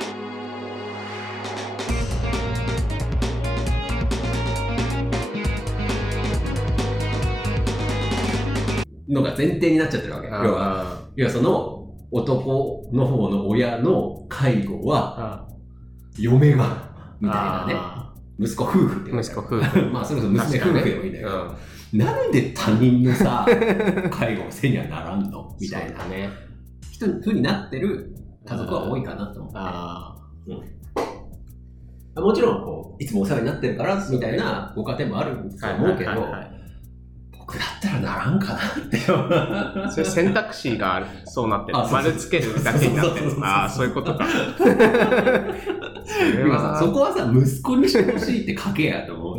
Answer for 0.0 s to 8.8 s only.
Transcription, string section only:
0.00 1.85 G#2 medium
0.00 1.85 G#3 medium
0.00 1.85 B3 medium
0.00 1.85 F#4 medium
0.00 1.87 G#4 medium
1.89 8.84 G#3 medium
1.89 5.19 A#3 medium
1.89 5.19 C#4 medium
5.22 8.84 D#4 medium
5.22 8.84 F#4 medium
5.22 8.84 A#4 medium
5.22 8.84 B4 medium

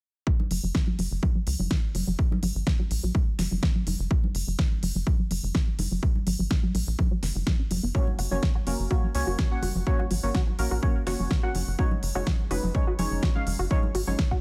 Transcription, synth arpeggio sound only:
0.27 0.31 F#3 medium
0.51 0.60 F#3 medium
0.63 0.67 F#3 medium
0.87 0.96 F#3 medium
0.99 1.03 F#3 medium
1.23 1.32 F#3 medium
1.35 1.39 F#3 medium
1.59 1.68 F#3 medium
1.71 1.75 F#3 medium
1.95 2.04 F#3 medium
2.07 2.11 F#3 medium
2.31 2.40 F#3 medium
2.43 2.47 F#3 medium
2.67 2.76 F#3 medium
2.79 2.83 F#3 medium
3.03 3.12 F#3 medium
3.15 3.19 F#3 medium
3.39 3.48 F#3 medium
3.51 3.55 F#3 medium
3.75 3.84 F#3 medium
3.87 3.91 F#3 medium
4.11 4.20 F#3 medium
4.23 4.27 F#3 medium
4.47 4.56 F#3 medium
4.59 4.63 F#3 medium
4.83 4.92 F#3 medium
4.95 4.99 F#3 medium
5.19 5.28 F#3 medium
5.31 5.35 F#3 medium
5.55 5.64 F#3 medium
5.67 5.71 F#3 medium
5.91 6.00 F#3 medium
6.03 6.07 F#3 medium
6.27 6.36 F#3 medium
6.39 6.43 F#3 medium
6.63 6.72 F#3 medium
6.75 6.79 F#3 medium
6.99 7.08 F#3 medium
7.11 7.15 F#3 medium
7.35 7.39 F#4 medium
7.47 7.53 F#3 medium
7.59 7.63 C#4 medium
7.71 7.80 F#3 medium
7.83 7.92 B3 medium
7.95 7.99 F#3 medium
8.19 8.25 F#4 loud
8.31 8.35 F#3 medium
8.55 8.61 F#4 loud
8.67 8.71 F#3 medium
8.91 8.97 F#4 medium
9.03 9.07 F#3 medium
9.27 9.33 F#4 loud
9.39 9.42 F#3 medium
9.63 9.69 F#4 medium
9.75 9.79 F#3 medium
9.99 10.05 F#4 medium
10.11 10.15 F#3 medium
10.35 10.41 F#4 loud
10.47 10.51 F#3 medium
10.71 10.77 F#4 medium
10.83 10.87 F#3 medium
11.07 11.13 F#4 medium
11.19 11.23 F#3 medium
11.43 11.49 F#4 loud
11.55 11.59 F#3 medium
11.79 11.85 F#4 medium
11.91 11.95 F#3 medium
12.15 12.21 F#4 loud
12.27 12.31 F#3 medium
12.51 12.57 F#4 loud
12.63 12.67 F#3 medium
12.87 12.93 F#4 loud
12.99 13.03 F#3 medium
13.23 13.29 F#4 loud
13.35 13.39 F#3 medium
13.59 13.65 F#4 loud
13.71 13.75 F#3 medium
13.95 14.01 F#4 loud
14.07 14.11 F#3 medium
14.31 14.37 F#4 loud

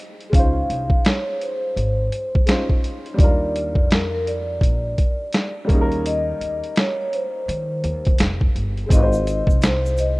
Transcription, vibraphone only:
0.35 1.02 F5 loud
1.06 1.25 C#5 medium
1.28 1.40 C#5 medium
1.43 2.45 C5 medium
3.21 3.87 D5 medium
3.93 4.12 A#4 medium
4.14 4.26 A#4 medium
4.28 5.52 D5 medium
6.06 6.73 D#5 medium
6.78 6.97 C#5 medium
7.01 7.12 C#5 medium
7.14 8.16 C5 medium
8.92 9.59 D#5 medium
9.64 9.83 C5 medium
9.86 9.97 C5 medium
9.99 10.20 D#5 medium

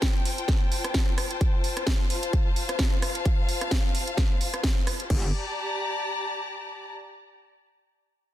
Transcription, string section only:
0.00 5.10 F4 medium
0.00 5.10 C5 medium
0.00 2.11 G5 medium
0.00 5.10 A5 medium
1.98 5.10 F5 medium
5.10 6.91 G4 medium
5.18 6.91 D5 medium
5.25 6.91 A5 medium
5.31 6.91 A#5 medium

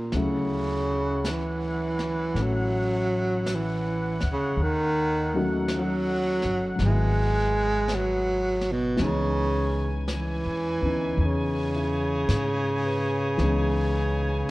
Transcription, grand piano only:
0.00 0.13 G3 soft
0.00 0.13 A#3 soft
0.00 0.14 C4 soft
0.00 0.13 C#4 soft
0.00 0.15 F4 soft
0.14 4.58 F#3 soft
0.14 2.34 A3 soft
0.14 2.37 C#4 soft
0.14 4.59 E4 soft
0.14 4.59 F#4 soft
2.35 4.57 A3 soft
2.35 4.59 C#4 soft
5.34 6.74 F#3 soft
5.34 6.79 A3 soft
5.34 6.80 C#4 soft
5.34 6.80 D#4 soft
5.34 6.80 F#4 medium
6.76 8.97 F#3 soft
6.76 8.96 G#3 soft
6.81 8.97 B3 soft
6.87 9.02 E4 soft
8.97 13.36 E3 soft
8.97 13.37 G#3 soft
8.97 10.80 B3 soft
8.97 10.82 C#4 soft
9.01 10.84 D#4 soft
10.82 13.38 B3 soft
10.82 13.39 C#4 soft
10.82 13.40 D#4 soft
11.74 12.52 E4 soft
12.30 13.17 G#4 soft
12.85 13.63 B4 soft
13.37 14.50 E3 soft
13.37 14.50 G#3 soft
13.37 14.50 B3 soft
13.42 14.50 C#4 soft
13.42 14.50 D#4 soft

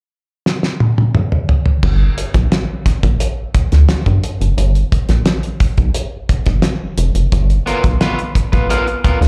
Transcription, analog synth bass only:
1.83 2.09 G1 medium
2.35 2.48 B1 medium
2.86 2.93 A#1 soft
3.04 3.17 A#1 medium
3.55 3.62 D2 soft
3.72 3.85 D2 medium
4.06 4.20 G2 medium
4.41 4.54 F#1 medium
4.58 4.84 G1 medium
5.09 5.22 A#1 medium
5.60 5.67 B1 soft
5.78 5.91 B1 medium
6.29 6.36 G1 soft
6.47 6.60 G1 medium
6.98 7.11 F1 loud
7.15 7.28 F#1 medium
7.32 7.59 G1 medium
7.84 7.97 B1 medium
8.36 8.42 A#1 soft
8.53 8.66 A#1 medium
9.05 9.11 D2 soft
9.21 9.28 D2 medium

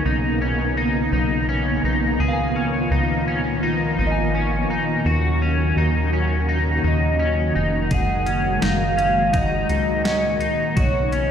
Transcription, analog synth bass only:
0.05 1.09 B1 medium
1.12 1.80 B1 loud
1.84 2.18 B1 medium
2.20 2.88 C#2 medium
2.91 3.94 C#2 medium
3.98 4.66 G#1 medium
5.06 5.73 D#2 loud
5.77 6.80 D#2 loud
6.84 7.52 D#2 loud
7.56 7.90 F1 medium
7.91 8.59 F#1 loud
8.63 9.66 F#1 medium
9.70 10.38 C#2 medium
10.77 11.31 B1 loud

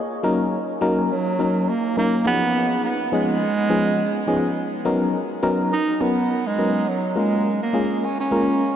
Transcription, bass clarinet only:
1.11 1.70 F#3 loud
1.69 1.97 A#3 loud
1.98 2.24 A#3 loud
2.27 2.80 B3 loud
2.85 3.11 B3 loud
3.14 4.53 G#3 loud
5.73 6.03 D#4 loud
6.02 6.48 B3 loud
6.47 6.90 G#3 loud
6.88 7.17 F#3 medium
7.18 7.59 G#3 loud
7.62 8.06 A#3 loud
8.04 8.20 C#4 medium
8.20 8.75 C#4 medium

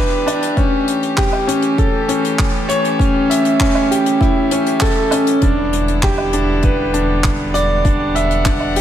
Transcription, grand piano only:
0.00 0.26 D4 medium
0.00 0.60 E4 medium
0.00 0.59 G4 medium
0.00 0.25 B4 medium
0.00 0.59 E5 medium
0.26 0.56 D4 medium
0.57 0.86 C#4 medium
1.17 1.47 G4 loud
1.48 1.77 C#4 medium
1.78 2.07 A4 medium
2.08 2.37 C#4 medium
2.69 2.98 C#5 loud
2.99 3.28 C#4 medium
3.30 3.59 E5 medium
3.60 3.89 C#4 medium
3.91 4.20 G4 medium
4.21 4.50 E4 medium
4.52 4.80 C#4 medium
4.82 5.10 A4 loud
5.12 5.41 C#4 medium
5.42 5.71 D4 medium
6.03 6.32 G4 loud
6.33 6.62 D4 medium
6.63 6.92 B4 medium
6.94 7.23 D4 medium
7.54 7.83 D5 loud
7.85 8.14 D4 medium
8.15 8.44 E5 medium
8.45 8.74 D4 medium
8.76 8.80 G4 medium

